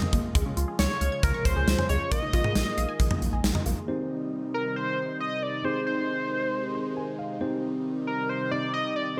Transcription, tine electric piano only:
3.88 C4 D#4 G4 C5
5.65 C4 D#4 G#4 C5
6.75 C6
6.97 G#5
7.19 F5
7.41 C4 D#4 G4 C5
8.51 C4 D#4 G4 D#5

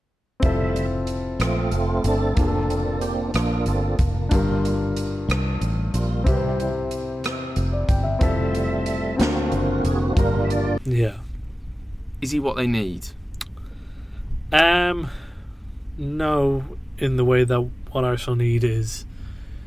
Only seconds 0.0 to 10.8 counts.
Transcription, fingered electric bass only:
0.43 F1
1.39 A#1
1.72 F1
2.04 G1
2.37 F1
3.34 A#1
3.66 G1
3.99 F1
4.32 G1
5.28 C2
5.61 A1
5.94 A#1
6.26 C2
7.23 E2
7.56 F1
7.89 G1
8.21 F1
9.19 D2
9.52 F#1
9.84 F1
10.17 G1

